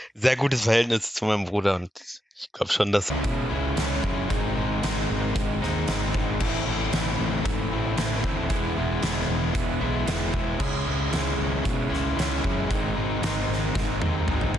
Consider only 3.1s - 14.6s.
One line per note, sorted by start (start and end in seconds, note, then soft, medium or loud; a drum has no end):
3.10 3.21 C#2 loud
3.10 3.23 C#3 medium
3.10 3.23 G#3 medium
3.10 3.24 C#4 medium
3.10 3.25 E4 medium
3.24 3.46 B2 loud
3.24 3.76 C#3 loud
3.24 3.52 G#3 medium
3.24 3.51 C#4 loud
3.24 3.50 E4 loud
3.24 kick loud
3.24 closed hi-hat medium
3.51 3.73 C#2 medium
3.51 3.77 G#3 medium
3.51 3.77 C#4 medium
3.51 3.78 E4 medium
3.77 3.99 C#2 medium
3.77 4.28 C#3 medium
3.77 4.04 G#3 medium
3.77 4.03 C#4 medium
3.77 4.02 E4 medium
3.77 snare loud
3.77 closed hi-hat medium
4.03 4.25 F#2 loud
4.03 4.29 G#3 medium
4.03 4.28 C#4 medium
4.03 4.28 E4 medium
4.03 kick medium
4.29 4.52 G#1 medium
4.29 4.82 G#2 medium
4.29 4.81 D#3 medium
4.29 4.56 G#3 loud
4.29 4.56 C4 loud
4.29 4.54 D#4 medium
4.29 kick loud
4.29 closed hi-hat medium
4.55 4.79 G#1 medium
4.55 4.82 G#3 medium
4.55 4.84 C4 medium
4.55 4.83 D#4 medium
4.82 5.05 G#1 medium
4.82 5.34 D#3 medium
4.82 5.34 G#3 medium
4.82 5.35 C4 medium
4.82 5.35 D#4 medium
4.82 snare loud
4.82 closed hi-hat medium
5.10 5.31 G#1 medium
5.34 5.57 G#1 medium
5.34 5.87 G#2 medium
5.34 5.85 D#3 medium
5.34 5.61 G#3 medium
5.34 5.61 C4 loud
5.34 5.60 D#4 medium
5.34 kick loud
5.34 closed hi-hat medium
5.61 5.84 D#2 medium
5.61 5.87 G#3 medium
5.61 5.87 C4 medium
5.61 5.88 D#4 medium
5.61 snare soft
5.87 6.10 G#1 medium
5.87 6.39 G#2 medium
5.87 6.38 D#3 medium
5.87 6.15 G#3 medium
5.87 6.13 C4 medium
5.87 6.12 D#4 medium
5.87 snare loud
5.87 closed hi-hat medium
6.14 6.36 G#1 loud
6.14 6.40 G#3 medium
6.14 6.39 C4 medium
6.14 6.38 D#4 medium
6.14 kick medium
6.40 6.62 A1 loud
6.40 6.93 A2 medium
6.40 6.91 E3 loud
6.40 6.67 A3 medium
6.40 6.66 C4 loud
6.40 6.66 E4 loud
6.40 kick loud
6.40 crash loud
6.66 6.89 A1 medium
6.66 6.91 A3 medium
6.66 6.92 C4 medium
6.66 6.93 E4 medium
6.92 7.14 A1 medium
6.92 7.44 E3 medium
6.92 7.43 A3 medium
6.92 7.44 C4 medium
6.92 7.45 E4 medium
6.92 snare loud
6.92 closed hi-hat medium
7.19 7.41 A1 loud
7.43 7.67 G#2 medium
7.43 7.97 A2 medium
7.43 7.96 E3 medium
7.43 7.71 A3 loud
7.43 7.70 C4 medium
7.43 7.69 E4 loud
7.43 kick loud
7.43 closed hi-hat medium
7.70 7.93 A1 medium
7.70 7.96 A3 medium
7.70 7.97 C4 medium
7.70 7.98 E4 medium
7.96 8.19 A1 medium
7.96 8.48 A2 medium
7.96 8.49 E3 medium
7.96 8.24 A3 medium
7.96 8.24 C4 medium
7.96 8.23 E4 medium
7.96 snare loud
7.96 closed hi-hat medium
8.24 8.46 D2 loud
8.24 8.49 A3 medium
8.24 8.49 C4 medium
8.24 8.50 E4 medium
8.24 kick medium
8.49 8.72 E1 loud
8.49 9.01 E3 medium
8.49 8.77 G#3 medium
8.49 8.75 B3 loud
8.49 8.75 E4 loud
8.49 kick loud
8.49 closed hi-hat medium
8.76 8.98 E1 medium
8.76 9.02 G#3 soft
8.76 9.01 B3 medium
8.76 9.03 E4 medium
9.01 9.24 E1 loud
9.01 9.52 E3 medium
9.01 9.54 G#3 medium
9.01 9.54 B3 medium
9.01 9.54 E4 medium
9.01 snare loud
9.01 closed hi-hat medium
9.28 9.50 E1 medium
9.53 9.77 E1 medium
9.53 10.05 E3 loud
9.53 9.82 G#3 medium
9.53 9.81 B3 loud
9.53 9.79 E4 loud
9.53 kick loud
9.53 closed hi-hat medium
9.80 10.03 B1 medium
9.80 10.07 G#3 medium
9.80 10.06 B3 medium
9.80 10.08 E4 medium
10.06 10.29 E1 medium
10.06 10.58 E3 medium
10.06 10.34 G#3 medium
10.06 10.32 B3 medium
10.06 10.31 E4 medium
10.06 snare loud
10.06 closed hi-hat medium
10.32 10.55 E1 loud
10.32 10.59 G#3 medium
10.32 10.58 B3 medium
10.32 10.58 E4 medium
10.32 kick medium
10.58 10.82 C#2 medium
10.58 11.11 C#3 medium
10.58 10.87 G#3 loud
10.58 10.86 C#4 loud
10.58 10.84 E4 loud
10.58 kick loud
10.58 crash loud
10.85 11.08 C#2 medium
10.85 11.13 G#3 medium
10.85 11.12 C#4 medium
10.85 11.13 E4 medium
11.12 11.34 C#2 loud
11.12 11.62 C#3 medium
11.12 11.63 G#3 medium
11.12 11.65 C#4 medium
11.12 11.65 E4 loud
11.12 snare loud
11.12 closed hi-hat medium
11.38 11.60 C#2 loud
11.64 11.87 B2 medium
11.64 12.15 C#3 medium
11.64 11.92 G#3 loud
11.64 11.91 C#4 loud
11.64 11.89 E4 loud
11.64 kick loud
11.64 closed hi-hat medium
11.90 12.13 C#2 medium
11.90 12.16 G#3 medium
11.90 12.17 C#4 medium
11.90 12.17 E4 medium
11.90 snare soft
12.16 12.39 C#2 medium
12.16 12.68 C#3 medium
12.16 12.44 G#3 medium
12.16 12.43 C#4 medium
12.16 12.42 E4 medium
12.16 snare loud
12.16 closed hi-hat medium
12.43 12.66 F#2 medium
12.43 12.69 G#3 medium
12.43 12.68 C#4 medium
12.43 12.68 E4 medium
12.43 kick medium
12.70 12.92 G#1 loud
12.70 13.22 G#2 medium
12.70 13.20 D#3 medium
12.70 12.97 G#3 loud
12.70 12.96 C4 loud
12.70 12.95 D#4 loud
12.70 kick loud
12.70 closed hi-hat medium
12.96 13.18 G#1 medium
12.96 13.21 G#3 medium
12.96 13.22 C4 medium
12.96 13.22 D#4 medium
13.22 13.44 G#1 medium
13.22 13.74 D#3 medium
13.22 13.74 G#3 medium
13.22 13.74 C4 medium
13.22 13.75 D#4 medium
13.22 snare loud
13.22 closed hi-hat medium
13.48 13.70 G#1 medium
13.74 13.97 G#1 medium
13.74 14.27 G#2 loud
13.74 14.25 D#3 medium
13.74 14.00 G#3 loud
13.74 13.99 C4 loud
13.74 13.98 D#4 loud
13.74 kick loud
13.74 snare medium
13.99 14.22 D#2 medium
13.99 14.26 G#3 medium
13.99 14.26 C4 medium
13.99 14.28 D#4 medium
13.99 high tom medium
14.26 14.49 G#1 medium
14.26 14.59 G#2 medium
14.26 14.59 D#3 medium
14.26 14.54 G#3 medium
14.26 14.52 C4 medium
14.26 14.51 D#4 medium
14.26 mid tom medium
14.41 mid tom medium
14.52 14.59 G#1 loud
14.52 14.59 G#3 medium
14.52 14.59 C4 medium
14.52 14.59 D#4 medium
14.52 floor tom loud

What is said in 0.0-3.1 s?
sehr gutes Verhältnis zu meinem Bruder und ich glaube schon, dass